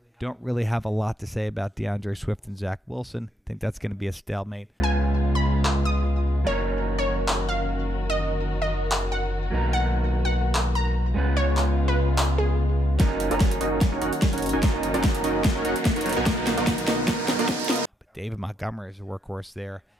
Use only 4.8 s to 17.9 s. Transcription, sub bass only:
X:1
M:4/4
L:1/16
Q:"Swing 16ths" 1/4=147
K:F#
V:1 name="Sub bass" clef=bass
C,,16 | F,,,16- | F,,,12- F,,,2 B,,,2- | B,,,12- B,,,2 C,,2- |
C,,16 | F,,,3 F,,,3 F,,,3 F,,, F,,, z2 F,,,2 F,,, | F,,,3 F,,,3 F,,,3 F,,, F,,, z2 F,,,2 B,,, | B,,,3 B,,,3 B,,,2 B,,,3 B,,,3 C,,2 |]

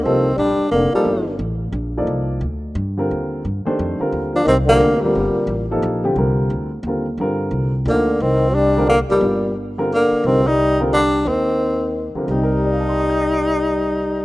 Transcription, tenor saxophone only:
X:1
M:3/4
L:1/8
Q:"Swing" 1/4=176
K:Cdor
V:1 name="Tenor saxophone"
C2 D2 B, G,- | G,2 z4 | z6 | z6 |
z D C B,2 G,- | G,3 z3 | z6 | z4 B,2 |
C2 D2 B, G,- | G,2 z2 B,2 | C E2 z D2 | C4- C z |
E6- | E6 |]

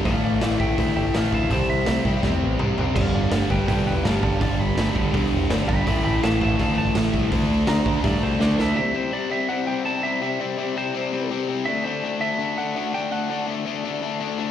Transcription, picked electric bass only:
X:1
M:4/4
L:1/8
Q:1/4=165
K:Clyd
V:1 name="Picked electric bass" clef=bass
A,,, A,,, A,,, A,,, D,, G,,, A,,, D,, | C,, C,, C,, C,, E,, A,,, C,, C,, | G,,, G,,, G,,, G,,, C,, E,,, G,,, G,,, | G,,, G,,, G,,, G,,, C,, E,,, G,,, G,,, |
A,,, A,,, A,,, A,,, D,, G,,, A,,, C,, | D,, D,, D,, D,, G,, C,, D,, D,, | z8 | z8 |
z8 | z8 |]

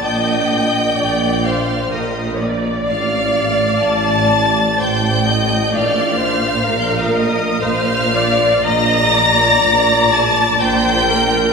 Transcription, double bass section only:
X:1
M:3/4
L:1/8
Q:1/4=63
K:Bb
V:1 name="Double bass section" clef=bass
B,,,2 B,,,2 B,,,2 | A,,,2 A,,,2 A,,,2 | B,,,2 B,,,2 B,,,2 | B,,,2 B,,,2 B,,,2 |]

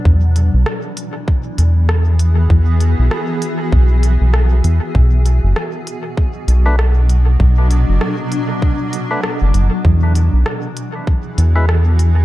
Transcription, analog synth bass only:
X:1
M:4/4
L:1/16
Q:"Swing 16ths" 1/4=98
K:Emix
V:1 name="Analog synth bass" clef=bass
E,,3 B,,, z6 E,,6 | E,,3 B,,, z4 B,,,3 B,,,3 E,, z | B,,,3 F,,, z6 B,,,6 | B,,,3 F,,, z8 z F,,, F,,, z |
E,,3 B,,, z6 E,,6 |]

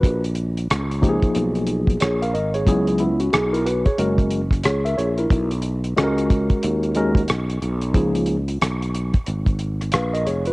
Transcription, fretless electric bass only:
X:1
M:4/4
L:1/16
Q:"Swing 16ths" 1/4=91
K:C#mix
V:1 name="Fretless electric bass" clef=bass
A,,,4 C,,3 z B,,,4 A,,,2 G,,,2 | C,,4 B,,,3 z F,,,4 C,,2 A,,,2 | B,,,4 C,,3 z D,,4 B,,,2 B,,,2 | C,,4 B,,,3 z G,,,4 A,,,2 E,,,2 |]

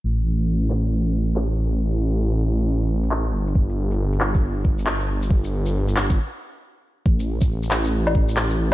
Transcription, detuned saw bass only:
X:1
M:4/4
L:1/8
Q:"Swing 16ths" 1/4=137
K:Gmix
V:1 name="Detuned saw bass" clef=bass
A,,,3 A,,,4 A,,,- | A,,,3 A,,,4 G,,, | G,,,3 G,,,4 G,,,- | G,,,3 G,,, z4 |
A,,,3 A,,,4 A,,, |]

